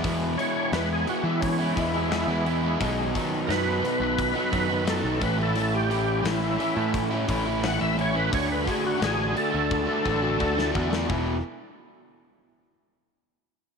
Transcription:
<<
  \new Staff \with { instrumentName = "Tonewheel organ" } { \time 4/4 \key e \major \tempo 4 = 87 r8 cis''8 b'16 gis'16 fis'16 e'16 cis'8 e'4. | r4 <ais' b'>2 a'8 b'16 a'16~ | a'16 g'8. e'4 r4 fis''16 e''16 cis''16 b'16 | cis''16 b'16 gis'16 fis'16 gis'8 a'2 r8 |
r1 | }
  \new Staff \with { instrumentName = "Tonewheel organ" } { \clef bass \time 4/4 \key e \major r2 r8 gis4.~ | gis8 r2. r8 | r1 | r1 |
r1 | }
  \new Staff \with { instrumentName = "Overdriven electric guitar" } { \time 4/4 \key e \major <e gis b e'>8 <e gis b e'>8 <e gis b e'>8 <e gis b e'>16 <gis b e'>8 <gis b e'>16 <e gis b e'>16 <gis b e'>16 <e gis b e'>16 <gis b e'>16 <e gis b e'>16 <gis b e'>16 | <b, dis fis b dis'>8 <dis fis b dis'>8 <b, dis fis b dis'>8 <dis fis b dis'>16 <fis b dis'>8 <fis b dis'>16 <dis fis b dis'>16 <fis b dis'>16 <b, dis fis b dis'>16 <fis b dis'>16 <a, e a cis' e'>16 <a cis' e'>16 | <a, e a cis' e'>8 <e a cis' e'>8 <a, e a cis' e'>8 <e a cis' e'>16 <a cis' e'>8 <a cis' e'>16 <e a cis' e'>16 <a cis' e'>16 <a, e a cis' e'>16 <a cis' e'>16 <e a cis' e'>16 <a cis' e'>16 | <d a d' fis'>8 <d a d' fis'>8 <d a d' fis'>8 <d a d' fis'>16 <a d' fis'>8 <a d' fis'>16 <d a d' fis'>16 <a d' fis'>16 <d a d' fis'>16 <a d' fis'>16 <d a d' fis'>16 <a d' fis'>16 |
<e, b, e>8 r2. r8 | }
  \new Staff \with { instrumentName = "Picked electric bass" } { \clef bass \time 4/4 \key e \major e,8 r8 e,8 r16 e8. e,8. e,8. | b,,8 r8 fis,8 r16 b,,8 r16 fis,8. b,,16 a,,8~ | a,,4 a,,8 r16 a,8. a,,8. a,,8. | d,8 r8 a,,8 r16 d,8 r16 a,,8 d,8 e,8 |
e,,8 r2. r8 | }
  \new DrumStaff \with { instrumentName = "Drums" } \drummode { \time 4/4 <hho bd>8 hho8 <hho sn>8 hho8 <hho bd>8 <hho bd>8 <hho sn>8 hho8 | <hho bd>8 <hho bd>8 <hho sn>8 hho8 <hho bd>8 <hho bd>8 <hho sn>8 <hho bd>8 | hho8 hho8 <hho sn>8 hho8 <hho bd>8 <hho bd>8 <hho sn>8 hho8 | <hho bd>8 <hho bd>8 <hho sn>8 hho8 bd8 bd8 bd16 sn16 bd16 sn16 |
bd4 r4 r4 r4 | }
>>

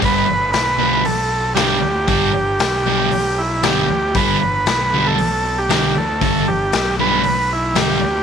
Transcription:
<<
  \new Staff \with { instrumentName = "Transistor combo organ" } { \time 4/4 \key g \major \tempo 4 = 116 b'4 b'4 a'4 g'4 | g'2~ g'8 e'8 g'4 | b'4 b'8. a'4 g'8. a'8~ | a'8 g'4 b'4 e'8 g'4 | }
  \new Staff \with { instrumentName = "Distorted electric guitar" } { \clef bass \time 4/4 \key g \major <g, d g>8 r4 <g, d g>8 r4 <g, d g>8 r8 | <g, d g>8 r4 <g, d g>8 r4 <g, d g>8 r8 | <g, d g>8 r4 <g, d g>8 r4 <g, d g>8 r8 | <g, d g>8 r4 <g, d g>8 r4 <g, d g>8 r8 | }
  \new Staff \with { instrumentName = "Picked electric bass" } { \clef bass \time 4/4 \key g \major g,,4 b,,4 b,,4 b,,8 d,8 | g,,4 b,,4 b,,4 b,,8 d,8 | g,,4 b,,4 b,,4 b,,8 d,8 | g,,4 b,,4 b,,4 b,,8 d,8 | }
  \new DrumStaff \with { instrumentName = "Drums" } \drummode { \time 4/4 <hho bd>4 <hho sn>4 hho4 <hho sn>4 | <hho bd>4 <hho sn>4 hho4 <hho sn>4 | <hho bd>4 <hho sn>4 hho4 <hho sn>4 | <hho bd>4 <hho sn>4 hho4 <hho sn>4 | }
>>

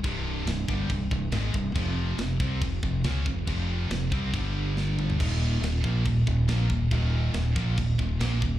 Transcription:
<<
  \new Staff \with { instrumentName = "Distorted electric guitar" } { \clef bass \time 4/4 \key ees \major \tempo 4 = 140 <c, g, c>4 <c, g,>8 <g, d g>8 <c, g,>8 <c, g,>8 <aes, ees aes>8 <c, g,>8 | <f, c f>4 <f, c>8 <c g c'>8 <f, c>8 <f, c>8 <des aes des'>8 <f, c>8 | <f, c f>4 <f, c>8 <c g c'>8 <g, d g>2 | <ees, bes, ees>4 <ees, bes,>8 <bes, f bes>8 <ees, bes,>8 <ees, bes,>8 <bes, f bes>8 <ees, bes,>8 |
<ees, bes, ees>4 <ees, bes,>8 <bes, f bes>8 <ees, bes,>8 <ees, bes,>8 <bes, f bes>8 <ees, bes,>8 | }
  \new Staff \with { instrumentName = "Distorted electric guitar" } { \clef bass \time 4/4 \key ees \major <c, g, c>4 <c, g,>8 <g, d g>8 <c, g,>8 <c, g,>8 <aes, ees aes>8 <c, g,>8 | <f, c f>4 <f, c>8 <c g c'>8 <f, c>8 <f, c>8 <des aes des'>8 <f, c>8 | <f, c f>4 <f, c>8 <c g c'>8 <g, d g>2 | <ees, bes, ees>4 <ees, bes,>8 <bes, f bes>8 <ees, bes,>8 <ees, bes,>8 <bes, f bes>8 <ees, bes,>8 |
<ees, bes, ees>4 <ees, bes,>8 <bes, f bes>8 <ees, bes,>8 <ees, bes,>8 <bes, f bes>8 <ees, bes,>8 | }
  \new Staff \with { instrumentName = "Distorted electric guitar" } { \clef bass \time 4/4 \key ees \major <c, g, c>4 <c, g,>8 <g, d g>8 <c, g,>8 <c, g,>8 <aes, ees aes>8 <c, g,>8 | <f, c f>4 <f, c>8 <c g c'>8 <f, c>8 <f, c>8 <des aes des'>8 <f, c>8 | <f, c f>4 <f, c>8 <c g c'>8 <g, d g>2 | <ees, bes, ees>4 <ees, bes,>8 <bes, f bes>8 <ees, bes,>8 <ees, bes,>8 <bes, f bes>8 <ees, bes,>8 |
<ees, bes, ees>4 <ees, bes,>8 <bes, f bes>8 <ees, bes,>8 <ees, bes,>8 <bes, f bes>8 <ees, bes,>8 | }
  \new Staff \with { instrumentName = "Fingered electric bass" } { \clef bass \time 4/4 \key ees \major c,,4 c,,8 g,,8 c,,8 c,,8 aes,,8 c,,8 | f,,4 f,,8 c,8 f,,8 f,,8 des,8 f,,8 | f,,4 f,,8 c,8 g,,2 | ees,,4 ees,,8 bes,,8 ees,,8 ees,,8 bes,,8 ees,,8 |
ees,,4 ees,,8 bes,,8 ees,,8 ees,,8 bes,,8 ees,,8 | }
  \new DrumStaff \with { instrumentName = "Drums" } \drummode { \time 4/4 <cymc bd>4 <cymc sn>8 bd8 <cymc bd>8 bd8 <cymc sn>8 bd8 | <cymc bd>4 <cymc sn>8 bd8 <cymc bd>8 bd8 <cymc sn>8 bd8 | <cymc bd>4 <cymc sn>8 bd8 <cymc bd>4 sn8 toml16 tomfh16 | <cymc bd>4 <cymc sn>8 bd8 <cymc bd>8 bd8 <cymc sn>8 bd8 |
<cymc bd>4 <cymc sn>8 bd8 <cymc bd>8 bd8 <cymc sn>8 bd8 | }
>>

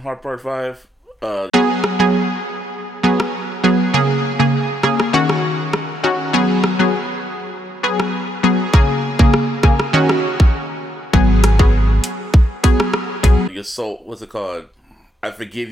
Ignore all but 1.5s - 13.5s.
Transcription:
<<
  \new Staff \with { instrumentName = "Synth pluck" } { \time 4/4 \key gis \minor \tempo 4 = 100 <fis b gis'>8. <fis b gis'>16 r4. <fis b gis'>16 r8. <fis b gis'>16 r16 | <cis ais gis'>16 r8 <cis ais gis'>16 r8 <cis ais gis'>16 r16 <dis cis' fis'>4. <dis cis' fis'>8 | <fis b gis'>8. <fis b gis'>16 r4. <fis b gis'>16 r8. <fis b gis'>16 r16 | <cis ais gis'>16 r8 <cis ais gis'>16 r8 <cis ais gis'>16 r16 <dis cis' fis'>4 r4 |
<fis b gis'>8. <fis b gis'>16 r4. <fis b gis'>16 r8. <fis b gis'>16 r16 | }
  \new Staff \with { instrumentName = "FM bass" } { \clef bass \time 4/4 \key gis \minor r1 | r1 | r1 | r1 |
gis,,4. r2 b,,16 r16 | }
  \new DrumStaff \with { instrumentName = "Drums" } \drummode { \time 4/4 r8 ss8 r4 r8. ss16 r4 | r4 r8 ss16 ss16 r16 ss8. ss4 | r8 ss8 r4 r8. ss16 r4 | bd8. bd16 ss8 <bd ss>16 ss16 r16 ss8 bd16 r4 |
bd8 <hh ss>16 bd16 r8 hh8 bd8 <hh bd>16 ss16 ss8 <hh bd>8 | }
>>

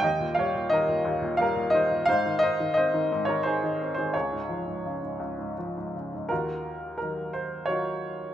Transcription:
<<
  \new Staff \with { instrumentName = "Grand piano" } { \time 3/4 \key ees \dorian \tempo 4 = 87 << { g''8 f''8 ees''4 f''8 ees''8 | f''8 ees''8 ees''8. des''16 c''8. c''16 | des''2 r4 | bes'4 bes'8 c''8 des''4 | } \\ { ees''8 des''8 bes'4 bes'8 c''8 | c''8 c''8 c''8. bes'16 aes'8. aes'16 | aes'2 r4 | <f' ges'>4. r8 <f' ges'>4 | } >> }
  \new Staff \with { instrumentName = "Grand piano" } { \clef bass \time 3/4 \key ees \dorian ees,16 bes,16 g16 bes,16 ees16 bes,16 ees,16 bes,16 g16 bes,16 ees16 bes,16 | aes,16 ees16 ees'16 ees16 c'16 ees16 aes,16 ees16 ees'16 ees16 c'16 ees16 | des,16 aes,16 f16 aes,16 des16 aes,16 des,16 aes,16 f16 aes,16 des16 aes,16 | ees,4 <ees ges ees'>4 <ees ges ees'>4 | }
>>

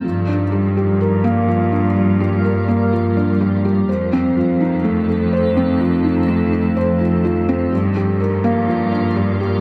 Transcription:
<<
  \new Staff \with { instrumentName = "Ambient pad" } { \time 4/4 \key g \minor \tempo 4 = 125 <g f' bes'>1~ | <g f' bes'>1 | <f ees' a'>1~ | <f ees' a'>1 |
<g f' bes'>1 | }
  \new Staff \with { instrumentName = "Felt piano" } { \time 4/4 \key g \minor f8 d'8 g8 g'8 bes'8 bes8 f8 d'8 | g8 g'8 bes'8 bes8 f8 d'8 g8 g'8 | c''8 c'8 f8 ees'8 a8 a'8 c''8 c'8 | f8 ees'8 a8 a'8 c''8 f8 f8 c'8 |
g8 g'8 bes'8 bes8 f8 d'8 g8 g'8 | }
  \new Staff \with { instrumentName = "Cello section" } { \clef bass \time 4/4 \key g \minor g,1~ | g,1 | f,1~ | f,1 |
g,1 | }
>>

